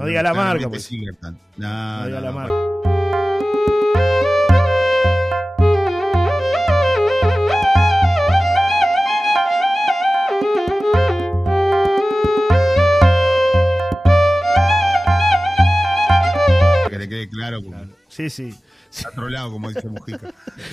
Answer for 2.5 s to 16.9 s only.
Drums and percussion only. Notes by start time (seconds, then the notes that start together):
2.85 tabla tin, tabla ge
3.13 tabla na
3.40 tabla te
3.54 tabla te
3.68 tabla ke
3.82 tabla te
3.95 tabla na, tabla ge
4.21 tabla te
4.49 tabla na, tabla ge
5.04 tabla tin, tabla ge
5.32 tabla na
5.59 tabla tin, tabla ge
5.87 tabla na
6.14 tabla na, tabla ge
6.68 tabla na, tabla ge
7.22 tabla tin, tabla ge
7.49 tabla na
7.62 tabla ke
7.75 tabla na, tabla ge
8.02 tabla ge
8.28 tabla tin, tabla ge
8.56 tabla na
8.82 tabla tin
9.36 tabla na
9.88 tabla tin
10.14 tabla na
10.41 tabla te
10.55 tabla te
10.68 tabla ke
10.80 tabla te
10.94 tabla na, tabla ge
11.20 tabla te
11.33 tabla ge
11.46 tabla tin, tabla ge
11.72 tabla na
11.85 tabla ke
11.97 tabla te
12.11 tabla te
12.24 tabla ke
12.37 tabla te
12.50 tabla na, tabla ge
12.76 tabla ge
13.02 tabla na, tabla ge
13.54 tabla tin, tabla ge
13.80 tabla na
13.92 tabla ke
14.05 tabla tin, tabla ge
14.56 tabla na, tabla ge
15.07 tabla na, tabla ge
15.59 tabla tin, tabla ge
15.84 tabla na
16.10 tabla na, tabla ge
16.36 tabla te
16.48 tabla ge
16.61 tabla tin, tabla ge